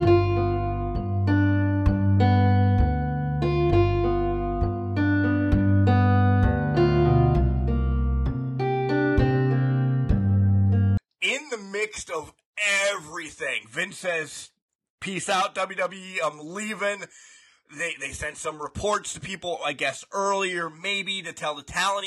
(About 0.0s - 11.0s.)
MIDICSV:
0, 0, Header, 1, 3, 480
1, 0, Start_track
1, 0, Tempo, 610376
1, 29, Time_signature, 12, 3, 24, 8
1, 8630, End_track
2, 0, Start_track
2, 0, Title_t, "Steel-string acoustic guitar"
2, 0, Program_c, 0, 25
2, 37, Note_on_c, 0, 43, 72
2, 55, Note_on_c, 0, 65, 82
2, 286, Note_on_c, 0, 59, 43
2, 465, Note_off_c, 0, 43, 0
2, 753, Note_on_c, 0, 43, 66
2, 1001, Note_on_c, 0, 62, 87
2, 1002, Note_off_c, 0, 65, 0
2, 1183, Note_off_c, 0, 43, 0
2, 1481, Note_on_c, 0, 43, 66
2, 1715, Note_off_c, 0, 62, 0
2, 1721, Note_off_c, 0, 59, 0
2, 1730, Note_on_c, 0, 59, 87
2, 1907, Note_off_c, 0, 43, 0
2, 2203, Note_on_c, 0, 43, 71
2, 2628, Note_off_c, 0, 43, 0
2, 2679, Note_off_c, 0, 59, 0
2, 2689, Note_on_c, 0, 65, 102
2, 2919, Note_off_c, 0, 65, 0
2, 2927, Note_on_c, 0, 43, 73
2, 2933, Note_on_c, 0, 65, 87
2, 3174, Note_on_c, 0, 59, 45
2, 3350, Note_off_c, 0, 43, 0
2, 3641, Note_on_c, 0, 43, 71
2, 3881, Note_off_c, 0, 65, 0
2, 3904, Note_on_c, 0, 62, 77
2, 4067, Note_off_c, 0, 43, 0
2, 4109, Note_off_c, 0, 59, 0
2, 4118, Note_on_c, 0, 59, 45
2, 4347, Note_on_c, 0, 43, 76
2, 4606, Note_off_c, 0, 59, 0
2, 4607, Note_off_c, 0, 62, 0
2, 4615, Note_on_c, 0, 59, 88
2, 4780, Note_off_c, 0, 43, 0
2, 5058, Note_on_c, 0, 43, 62
2, 5303, Note_on_c, 0, 45, 56
2, 5304, Note_off_c, 0, 43, 0
2, 5321, Note_on_c, 0, 65, 95
2, 5540, Note_off_c, 0, 45, 0
2, 5543, Note_on_c, 0, 47, 59
2, 5562, Note_off_c, 0, 59, 0
2, 5786, Note_off_c, 0, 47, 0
2, 5789, Note_on_c, 0, 48, 73
2, 5795, Note_off_c, 0, 65, 0
2, 6035, Note_on_c, 0, 58, 42
2, 6221, Note_off_c, 0, 48, 0
2, 6495, Note_on_c, 0, 48, 75
2, 6758, Note_on_c, 0, 67, 76
2, 6934, Note_off_c, 0, 48, 0
2, 6991, Note_on_c, 0, 62, 88
2, 7224, Note_off_c, 0, 62, 0
2, 7228, Note_on_c, 0, 60, 94
2, 7235, Note_on_c, 0, 48, 70
2, 7467, Note_off_c, 0, 58, 0
2, 7474, Note_off_c, 0, 67, 0
2, 7476, Note_on_c, 0, 58, 48
2, 7664, Note_off_c, 0, 48, 0
2, 7948, Note_on_c, 0, 48, 74
2, 8380, Note_off_c, 0, 48, 0
2, 8420, Note_off_c, 0, 58, 0
2, 8430, Note_on_c, 0, 58, 45
2, 8630, Note_off_c, 0, 58, 0
2, 8630, Note_off_c, 0, 60, 0
2, 8630, End_track
3, 0, Start_track
3, 0, Title_t, "Upright bass"
3, 0, Program_c, 1, 32
3, 19, Note_on_c, 1, 31, 85
3, 712, Note_off_c, 1, 31, 0
3, 746, Note_on_c, 1, 43, 73
3, 1435, Note_off_c, 1, 43, 0
3, 1461, Note_on_c, 1, 43, 104
3, 2153, Note_off_c, 1, 43, 0
3, 2187, Note_on_c, 1, 38, 91
3, 2876, Note_off_c, 1, 38, 0
3, 2904, Note_on_c, 1, 31, 82
3, 3595, Note_off_c, 1, 31, 0
3, 3624, Note_on_c, 1, 43, 72
3, 4315, Note_off_c, 1, 43, 0
3, 4339, Note_on_c, 1, 43, 104
3, 5033, Note_off_c, 1, 43, 0
3, 5054, Note_on_c, 1, 38, 92
3, 5750, Note_off_c, 1, 38, 0
3, 5778, Note_on_c, 1, 36, 88
3, 6472, Note_off_c, 1, 36, 0
3, 6492, Note_on_c, 1, 48, 80
3, 7189, Note_off_c, 1, 48, 0
3, 7215, Note_on_c, 1, 48, 100
3, 7911, Note_off_c, 1, 48, 0
3, 7936, Note_on_c, 1, 43, 92
3, 8630, Note_off_c, 1, 43, 0
3, 8630, End_track
0, 0, End_of_file